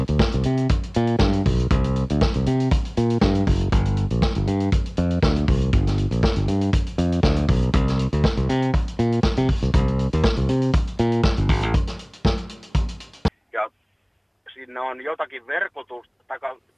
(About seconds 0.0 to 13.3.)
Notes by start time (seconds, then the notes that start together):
0.08 D2, closed hi-hat
0.19 kick, snare
0.32 C2, closed hi-hat
0.44 C3, closed hi-hat
0.57 closed hi-hat
0.69 kick, closed hi-hat
0.83 closed hi-hat
0.94 A#2, closed hi-hat
1.07 closed hi-hat
1.19 G2, kick, snare
1.33 closed hi-hat
1.46 B1, kick, open hi-hat
1.60 closed hi-hat
1.70 C2, kick, closed hi-hat
1.84 closed hi-hat
1.96 closed hi-hat
2.10 D2, closed hi-hat
2.21 kick, snare
2.34 C2, closed hi-hat
2.46 C3, closed hi-hat
2.60 closed hi-hat
2.71 kick, closed hi-hat
2.85 closed hi-hat
2.97 A#2, closed hi-hat
3.10 closed hi-hat
3.21 G2, kick, snare
3.35 closed hi-hat
3.47 F#1, kick, open hi-hat
3.61 closed hi-hat
3.72 G1, kick, closed hi-hat
3.85 closed hi-hat
3.97 closed hi-hat
4.10 A#1, closed hi-hat
4.22 kick, snare
4.35 G1, closed hi-hat
4.47 G2, closed hi-hat
4.60 closed hi-hat
4.72 kick, closed hi-hat
4.86 closed hi-hat
4.97 F2, closed hi-hat
5.11 closed hi-hat
5.22 D2, kick, snare
5.36 closed hi-hat
5.48 C2, kick, open hi-hat
5.61 closed hi-hat
5.73 G1, kick, closed hi-hat
5.87 snare, closed hi-hat
5.98 closed hi-hat
6.11 A#1, closed hi-hat
6.23 kick, snare
6.36 G1, closed hi-hat
6.48 G2, closed hi-hat
6.61 closed hi-hat
6.73 kick, closed hi-hat
6.87 closed hi-hat
6.98 F2, closed hi-hat
7.12 closed hi-hat
7.23 D2, kick, snare
7.36 closed hi-hat
7.49 B1, kick, open hi-hat
7.63 closed hi-hat
7.74 C2, kick, closed hi-hat
7.88 snare, closed hi-hat
7.99 closed hi-hat
8.13 D2, closed hi-hat
8.24 kick, snare
8.37 C2, closed hi-hat
8.49 C3, closed hi-hat
8.62 closed hi-hat
8.74 kick, closed hi-hat
8.88 closed hi-hat
8.99 A#2, closed hi-hat
9.12 closed hi-hat
9.23 muted fingered electric bass stroke, kick, snare
9.37 C3, closed hi-hat
9.49 kick, open hi-hat
9.62 C2, closed hi-hat
9.74 C2, kick, closed hi-hat
9.88 closed hi-hat
9.99 closed hi-hat
10.13 D#2, closed hi-hat
10.24 kick, snare
10.36 C2, closed hi-hat
10.49 C3, closed hi-hat
10.62 closed hi-hat
10.74 kick, closed hi-hat
10.87 closed hi-hat
10.99 A#2, closed hi-hat
11.12 closed hi-hat
11.24 kick, snare
11.37 G1, closed hi-hat
11.49 G#1, kick, open hi-hat
11.63 A1, closed hi-hat
11.74 kick, closed hi-hat
11.87 snare, closed hi-hat
11.99 closed hi-hat
12.13 closed hi-hat
12.25 kick, snare
12.38 closed hi-hat
12.50 closed hi-hat
12.63 closed hi-hat
12.75 kick, closed hi-hat
12.89 closed hi-hat
13.00 closed hi-hat
13.13 closed hi-hat
13.25 snare